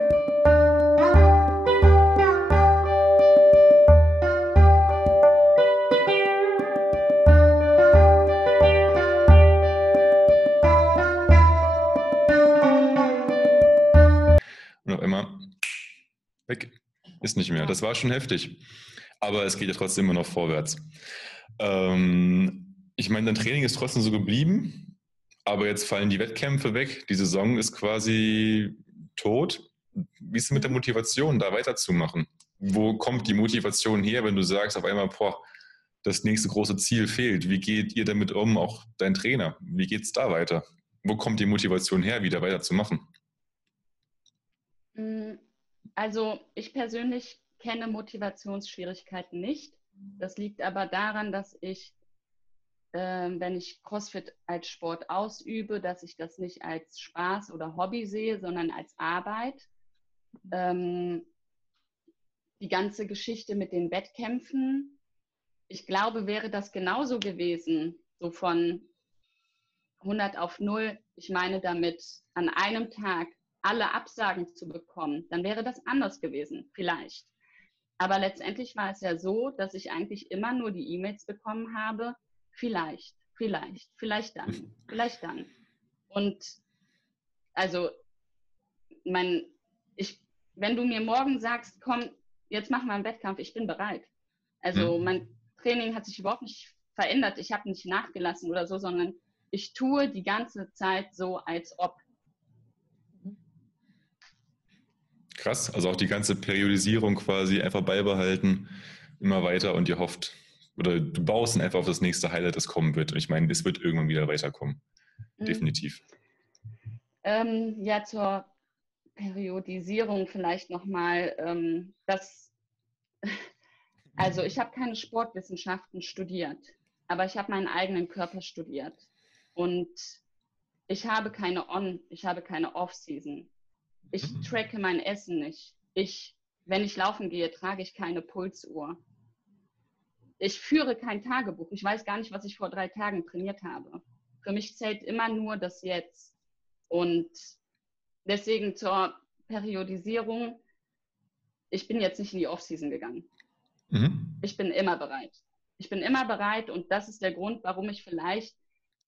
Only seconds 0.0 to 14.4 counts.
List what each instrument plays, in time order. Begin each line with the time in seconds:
0.10 sitar D5, tabla ke
0.28 tabla te
0.45 sitar D4, tabla na, tabla ge
0.80 tabla te
0.98 sitar F4
1.14 sitar G4, tabla na, tabla ge
1.48 tabla te
1.66 sitar B4
1.82 sitar G4, tabla na, tabla ge
2.16 sitar F4, tabla te
2.50 sitar G4, tabla na, tabla ge
2.85 sitar D5
3.19 sitar D5, tabla te
3.37 tabla te
3.53 sitar D5, tabla ke
3.71 tabla te
3.88 sitar D5, tabla na, tabla ge
4.22 sitar F4
4.56 sitar G4, tabla tin, tabla ge
4.89 sitar D5, tabla na
5.06 tabla ke
5.23 sitar D5, tabla na
5.58 sitar B4
5.91 sitar B4, tabla te
6.07 sitar G4
6.25 tabla te
6.59 sitar D5, tabla te
6.76 tabla te
6.93 sitar D5, tabla ke
7.10 tabla te
7.26 sitar D4, tabla na, tabla ge
7.60 sitar D5
7.78 sitar F4
7.93 sitar G4, tabla na, tabla ge
8.27 sitar D5, tabla te
8.46 sitar B4
8.61 sitar G4 D5, tabla na, tabla ge
8.88 sitar G4
8.95 sitar F4 D5, tabla te
9.28 sitar G4, tabla na, tabla ge
9.62 sitar D5
9.95 sitar D5, tabla te
10.12 tabla te
10.28 sitar D5, tabla ke
10.46 tabla te
10.63 sitar E4, tabla na, tabla ge
10.96 sitar F4, tabla te
11.29 sitar E4, tabla tin, tabla ge
11.62 sitar D5
11.96 sitar D5, tabla te
12.12 tabla te
12.28 sitar D4, tabla ke
12.46 tabla te
12.55 sitar D4
12.62 sitar C4, tabla na
12.96 sitar B3
13.28 sitar D5, tabla te
13.45 tabla te
13.62 sitar D5, tabla ke
13.77 tabla te
13.94 sitar D4, tabla na, tabla ge
14.27 sitar D5, tabla ge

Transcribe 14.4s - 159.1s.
und auf einmal weg. Ist nicht mehr. Das war schon heftig. Aber es geht ja trotzdem immer noch vorwärts. Ähm, ich meine, dein Training ist trotzdem so geblieben, aber jetzt fallen die Wettkämpfe weg. Die Saison ist quasi tot. Wie ist es mit der Motivation, da weiterzumachen? Wo kommt die Motivation her, wenn du sagst auf einmal, boah, das nächste große Ziel fehlt. Wie geht ihr damit um, auch dein Trainer? Wie geht es da weiter? Wo kommt die Motivation her, wieder weiterzumachen? Mm, also ich persönlich kenne Motivationsschwierigkeiten nicht. Das liegt aber daran, dass ich, äh, wenn ich CrossFit als Sport ausübe, dass ich das nicht als Spaß oder Hobby sehe, sondern als Arbeit. Ähm, die ganze Geschichte mit den Wettkämpfen, ich glaube, wäre das genauso gewesen, so von 100 auf 0, ich meine damit an einem Tag alle Absagen zu bekommen, dann wäre das anders gewesen, vielleicht. Aber letztendlich war es ja so, dass ich eigentlich immer nur die E-Mails bekommen habe, vielleicht, vielleicht, vielleicht dann, vielleicht dann. Und also, mein, ich, wenn du mir morgen sagst, komm, jetzt machen wir einen Wettkampf, ich bin bereit. Also mhm. Training hat sich überhaupt nicht verändert, ich habe nicht nachgelassen oder so, sondern ich tue die ganze Zeit so, als ob. Krass, also auch die ganze Periodisierung quasi einfach beibehalten, immer weiter und ihr hofft, oder du baust einfach auf das nächste Highlight, das kommen wird. Und ich meine, es wird irgendwann wieder weiterkommen. Mhm. Definitiv. Ähm, ja, zur Periodisierung vielleicht nochmal. Ähm, das, also ich habe keine Sportwissenschaften studiert, aber ich habe meinen eigenen Körper studiert. Und ich habe keine On, ich habe keine Off-Season. Ich mhm. tracke mein Essen nicht. Ich, wenn ich laufen gehe, trage ich keine Pulsuhr. Ich führe kein Tagebuch. Ich weiß gar nicht, was ich vor drei Tagen trainiert habe. Für mich zählt immer nur das Jetzt. Und deswegen zur Periodisierung. Ich bin jetzt nicht in die Offseason gegangen. Mhm. Ich bin immer bereit. Ich bin immer bereit und das ist der Grund, warum ich vielleicht